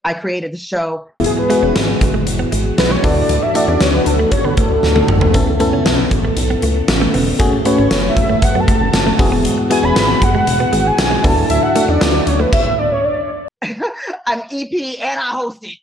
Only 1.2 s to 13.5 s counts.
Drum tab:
CC |----------------|----------------|----------------|----------------|
HH |x-x-x-x-x-x-x-o-|x-x-x-x-x-x-----|x-x-x-x-x-x-x-o-|x-x-x-x-x-x-x-o-|
TB |----------------|----------------|----------------|----x-------x---|
SD |----o-------o---|----o-------o---|----o-------o---|----o-------o---|
T1 |----------------|-------------o--|----------------|----------------|
T2 |----------------|--------------o-|----------------|----------------|
FT |----------------|---------------o|----------------|----------------|
BD |------o-------o-|--------o-o-----|o-----o---------|o-----o-o-o---o-|

CC |----------------|--------x-------|
HH |x-x-x-x-x-x-x-o-|x-x-x-x---------|
TB |----x-------x---|----x-----------|
SD |----o-------o---|----o-----------|
T1 |----------------|----------------|
T2 |----------------|----------------|
FT |----------------|----------------|
BD |------o-------o-|--------o-------|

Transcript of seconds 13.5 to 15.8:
I'm EP and I host it.